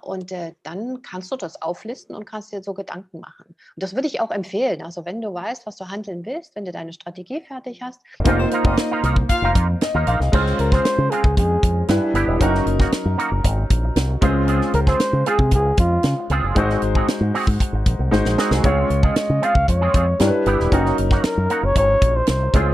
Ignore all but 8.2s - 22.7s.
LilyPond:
<<
  \new Staff \with { instrumentName = "Flugelhorn" } { \time 4/4 \key des \major \tempo 4 = 116 r1 | r8 bes'16 c''8. aes'8 aes'4 r4 | r1 | r8 bes'16 c''8. aes'8 aes'8 f'4 r8 |
r1 | des''8. ees''8. f''8 des''4. r8 | r4 bes'8. des''16 des''8. c''16 c''8. r16 | }
  \new Staff \with { instrumentName = "Horn section" } { \time 4/4 \key des \major r16 <c' c''>16 r16 <ees' ees''>8. r8 <f' f''>8 r4. | r1 | r1 | r1 |
r1 | r1 | r1 | }
  \new Staff \with { instrumentName = "Clean electric guitar" } { \time 4/4 \key des \major <bes ees' f'>16 r16 <bes ees' f'>16 <bes ees' f'>16 r16 <bes ees' f'>16 <bes ees' f'>16 r8 <bes ees' f'>16 <bes ees' f'>16 r8 <bes ees' f'>16 <bes ees' f'>16 r16 | <aes c' f'>8 r16 <aes c' f'>16 r8 <aes c' f'>16 r4. r16 <b e' g'>16 <b e' g'>16 | <bes ees' ges'>8 r16 <bes ees' ges'>16 r8 <bes ees' ges'>16 r4. r16 <c' f' aes'>16 <c' f' aes'>16 | <c' f' aes'>8 r16 <c' f' aes'>16 r8 <c' f' aes'>16 r4. r16 <c' f' aes'>16 <c' f' aes'>16 |
<c' ges' aes'>8 r16 <c' ges' aes'>16 r8 <c' ges' aes'>16 r4. r16 <c' ges' aes'>16 <c' ges' aes'>16 | <c' f' aes'>8 r16 <c' f' aes'>16 r8 <c' f' aes'>16 r8 <c' f' aes'>16 <c' f' aes'>16 r8. <b e' g'>16 <b e' g'>16 | <bes ees' ges'>8 r16 <bes ees' ges'>16 r8 <bes ees' ges'>16 r4. r16 <c' f' aes'>16 <c' f' aes'>16 | }
  \new Staff \with { instrumentName = "Grand piano" } { \time 4/4 \key des \major << { r2. ees''8 f''16 ees''16~ | ees''16 r2. r8. | r1 | r1 |
r1 | r1 | r1 | } \\ { <bes ees' f' c''>1 | <aes des' f' c''>2. <g d' e' b'>4 | <ges des' ees' bes'>2.~ <ges des' ees' bes'>8 <aes des' f' c''>8~ | <aes des' f' c''>2.~ <aes des' f' c''>8 r8 |
<aes ees' ges' c''>2. <aes ees' ges' c''>4 | <aes des' f' des''>2. <g d' e' bes' b'>4 | <ges des' ees' bes'>2.~ <ges des' ees' bes'>8 <aes des' f' c''>8 | } >> }
  \new Staff \with { instrumentName = "Fingered electric bass" } { \clef bass \time 4/4 \key des \major f,,8 r16 f,,16 r8 c,8 r16 f,,16 f,8 r16 ees,16 bes,,16 c,16 | des,8 des,8 r16 des16 r16 des,16 f,8 f,8 g,16 r16 g,,16 e,,16 | ges,,8 ges,,8 r16 ges,16 r16 ges,,16 aes,,8 bes,,8 c,8 des,8~ | des,8 des,8 r16 des16 r16 c16 des,8 f,8 des16 r16 des,16 ges,,16 |
aes,,8 aes,,8 r16 aes,16 r16 aes,16 r16 aes,,16 bes,,16 c,16 aes,,16 bes,,16 r16 c,16 | des,8 des,8 r16 des16 r16 des,16 f,8 f,8 g,16 r16 g,,16 e,,16 | ges,,8 ges,,8 r16 ges,16 r16 ges,,16 aes,,8 bes,,8 c,8 des,8 | }
  \new DrumStaff \with { instrumentName = "Drums" } \drummode { \time 4/4 <hh bd>8 hh16 bd16 <hh sn>8 hh16 bd16 <hh bd>8 <hh bd>8 <hh sn>8 hh16 sn16 | <cymc bd>16 sn16 hh16 <bd sn>16 <hh sn>8 hh16 bd16 <hh bd>8 <hh bd>8 <hh sn>8 hh8 | <hh bd>16 sn16 hh16 <bd sn>16 <hh sn>8 hh8 <hh bd>8 <hh bd>8 <hh sn>8 <hh bd>8 | hh16 sn16 hh16 <bd sn>16 <hh sn>8 hh16 bd16 <hh bd>8 <hh bd>8 <hh sn>8 hh8 |
<hh bd>16 sn16 hh16 bd16 <hh sn>8 hho16 bd16 <hh bd>8 <hh bd>8 sn16 sn16 sn16 sn16 | <hh bd>8 hh16 bd16 <hh sn>8 hh16 bd16 <hh bd>8 <hh bd>8 <hh sn>8 hh16 sn16 | <hh bd>16 sn16 hh16 <bd sn>16 <hh sn>8 hh8 <hh bd>8 <hh bd>8 <hh sn>8 <hh bd>8 | }
>>